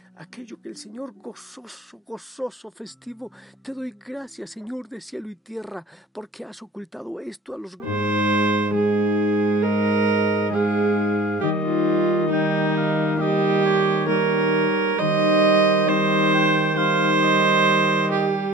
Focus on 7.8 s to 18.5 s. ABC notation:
X:1
M:4/4
L:1/16
Q:1/4=67
K:Ab
V:1 name="Oboe"
z8 e4 f4 | e4 g2 f2 e2 d6 | c4 e2 g2 f2 e4 z2 |]
V:2 name="Viola"
c4 A4 B4 A4 | G F3 E4 G4 B4 | e4 c4 c6 G2 |]
V:3 name="Harp"
[A,EA]4 [A,EA]8 [A,EA]4 | [B,EG]4 [B,EG]4 [B,EG]4 [B,EG]4 | [CEG]4 [CEG]4 [CEG]8 |]
V:4 name="Harp" clef=bass
A,,16 | E,16 | E,16 |]
V:5 name="Viola" clef=bass
A,4 A,8 A,4 | G,4 G,4 G,4 G,4 | G,4 G,4 G,8 |]
V:6 name="Trombone" clef=bass
A,,16 | E,12- E,2 z2 | E,16 |]